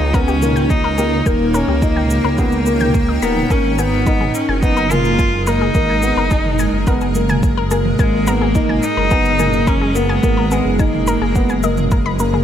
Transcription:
Already playing: cello D#4, ambient pad D#4 F4 A#4 C#5
0.00 detuned saw bass C#2
0.14 felt piano B3, cello C#4, synth arpeggio sound A#4, kick, shaker
0.28 synth arpeggio sound G4, shaker
0.42 felt piano A#3, ambient pad G5, mid tom, shaker
0.56 synth arpeggio sound G5, shaker
0.70 cello D#4, kick, shaker
0.84 synth arpeggio sound A#4
0.98 felt piano A#3, synth arpeggio sound G4, shaker
1.26 detuned saw bass D#1, felt piano A#3, cello A#3, synth arpeggio sound G5, kick, shaker
1.54 felt piano C#4, synth arpeggio sound A#4, shaker
1.68 detuned saw bass C#2, synth arpeggio sound G4
1.82 felt piano D#4, kick, shaker
1.96 synth arpeggio sound G5, mid tom
2.10 shaker
2.25 detuned saw bass C#2, synth arpeggio sound A#4
2.38 detuned saw bass C#2, felt piano B3, synth arpeggio sound G4, kick, shaker
2.52 shaker
2.66 felt piano A#3, shaker
2.80 synth arpeggio sound G5, mid tom, shaker
2.94 kick, shaker
3.08 synth arpeggio sound D#5
3.22 detuned saw bass D#1, felt piano A#3, cello B3, synth arpeggio sound A#5, shaker
3.36 mid tom
3.50 detuned saw bass G#1, ambient pad G#3, felt piano A#3, cello C#4, synth arpeggio sound G#4, kick, shaker
3.59 ambient pad G#4
3.78 cello B3, felt piano B3, synth arpeggio sound G#5, shaker
4.06 felt piano D#4, synth arpeggio sound A#4, kick, shaker
4.21 synth arpeggio sound G#4, mid tom
4.35 cello C#4, shaker
4.49 detuned saw bass F#1, synth arpeggio sound G#5
4.63 felt piano B3, cello D#4, kick, shaker
4.77 synth arpeggio sound A#4, shaker
4.91 felt piano A#3, cello F4, synth arpeggio sound G#4, mid tom, shaker
5.05 shaker
5.19 synth arpeggio sound G#5, kick, shaker
5.47 felt piano A#3, cello D#4, synth arpeggio sound A#4, shaker
5.61 synth arpeggio sound G#4
5.75 detuned saw bass G#1, felt piano A#3, kick, shaker
5.89 synth arpeggio sound G#5
6.02 felt piano B3, shaker
6.17 detuned saw bass F#1, synth arpeggio sound A#4
6.31 felt piano D#4, synth arpeggio sound G#4, kick, shaker
6.45 mid tom
6.59 synth arpeggio sound G#5, shaker
6.73 detuned saw bass F#1
6.87 felt piano B3, synth arpeggio sound A#4, kick, shaker
7.01 synth arpeggio sound G#4, shaker
7.15 felt piano A#3, shaker
7.29 synth arpeggio sound G#5, mid tom, shaker
7.43 kick, shaker
7.57 synth arpeggio sound A#4
7.71 felt piano A#3, synth arpeggio sound G#4, shaker
7.85 mid tom
7.99 detuned saw bass G#1, cello G#3, felt piano A#3, synth arpeggio sound G#5, kick, shaker
8.27 cello A#3, felt piano B3, synth arpeggio sound A#4, shaker
8.41 synth arpeggio sound G#4
8.55 felt piano D#4, kick, shaker
8.69 synth arpeggio sound G#5, mid tom
8.83 cello D#4, shaker
8.97 detuned saw bass F#1, synth arpeggio sound A#4
9.11 felt piano B3, synth arpeggio sound G#4, kick, shaker
9.25 shaker
9.39 felt piano A#3, synth arpeggio sound G#5, mid tom, shaker
9.53 shaker
9.67 cello C#4, synth arpeggio sound A#4, kick, shaker
9.81 synth arpeggio sound G#4
9.95 felt piano A#3, cello B3, shaker
10.09 synth arpeggio sound G#5
10.23 detuned saw bass G#1, felt piano A#3, kick, shaker
10.37 synth arpeggio sound A#4
10.51 cello G#3, felt piano B3, synth arpeggio sound G#4, shaker
10.65 detuned saw bass F#1
10.79 cello A#3, felt piano D#4, synth arpeggio sound G#5, kick, shaker
10.93 mid tom
11.07 synth arpeggio sound A#4, shaker
11.22 detuned saw bass F#1, synth arpeggio sound G#4
11.35 felt piano B3, kick, shaker
11.49 synth arpeggio sound G#5, shaker
11.63 felt piano A#3, synth arpeggio sound D#5, shaker
11.77 mid tom, shaker
11.91 synth arpeggio sound A#4, kick, shaker
12.06 synth arpeggio sound B5
12.19 felt piano A#3, synth arpeggio sound A#4, shaker
12.33 synth arpeggio sound G#4, mid tom

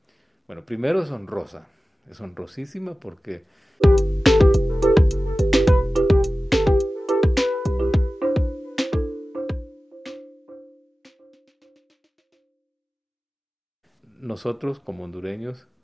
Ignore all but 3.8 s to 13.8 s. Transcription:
3.83 808-style bass G1, soft synth lead G4, kick
3.98 closed hi-hat
4.25 808-style bass G1, marimba G4 B4, soft synth lead A4, finger snap, snare, closed hi-hat
4.40 marimba E4 G4 B4, soft synth lead G4, kick
4.54 808-style bass E1, closed hi-hat
4.82 marimba E4 G4 B4, soft synth lead A4, closed hi-hat
4.97 808-style bass F#1, kick, cross-stick
5.11 closed hi-hat
5.39 808-style bass G1, marimba G4 B4, closed hi-hat
5.53 marimba E4 G4 B4, finger snap, snare
5.67 808-style bass E1, soft synth lead B4, kick, closed hi-hat
5.95 marimba E4 G4 B4, closed hi-hat
6.10 808-style bass E1, soft synth lead G4, kick
6.24 closed hi-hat
6.52 808-style bass F#1, marimba G4 B4, soft synth lead A4, finger snap, snare, closed hi-hat
6.66 marimba E4 G4 B4, soft synth lead G4, kick
6.80 closed hi-hat
7.09 marimba E4 G4 B4, soft synth lead A4, closed hi-hat
7.23 kick, cross-stick
7.37 soft synth lead B4, finger snap, snare, closed hi-hat
7.65 808-style bass B1, marimba G4 B4, closed hi-hat
7.79 marimba E4 G4 B4
7.94 kick
8.22 marimba D4 E4 C5
8.36 kick
8.78 marimba E4 C5, finger snap, snare
8.93 marimba D4 E4 A4, kick
9.35 marimba D4 E4 C5
9.50 kick, cross-stick
9.92 marimba E4 C5
10.06 marimba D4 E4 C5, finger snap, snare
10.48 marimba D4 E4 C5
11.05 marimba E4 C5, finger snap, snare
11.19 marimba D4 E4 C5
11.33 snare
11.48 snare
11.62 marimba D4 E4 C5, snare
11.76 snare
11.90 snare
12.04 snare
12.18 marimba E4 C5, snare
12.32 marimba D4 E4 C5, snare

